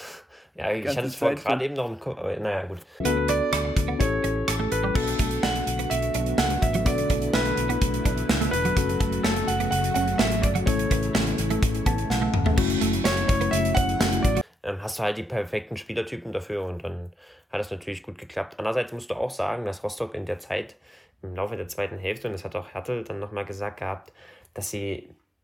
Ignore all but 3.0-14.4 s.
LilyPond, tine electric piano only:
\new Staff \with { instrumentName = "Tine electric piano" } { \time 4/4 \key b \minor \tempo 4 = 126 << { r1 | r1 | r1 | r1 |
r2 r8 a''8 fis''4 | r1 | } \\ { <b d' fis' a'>2 <cis' e' g' a'>2 | <b d' fis' a'>1 | <b d' fis' a'>1 | <a cis' fis' a'>1 |
<a cis' e' a'>1 | <a cis' e' fis'>2. <a cis' e' fis'>4 | } >> }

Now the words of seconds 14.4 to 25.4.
Ähm, hast du halt die perfekten Spielertypen dafür und dann hat es natürlich gut geklappt. Andererseits musst du auch sagen, dass Rostock in der Zeit, im Laufe der zweiten Hälfte, und das hat auch Hertel dann nochmal gesagt gehabt, dass sie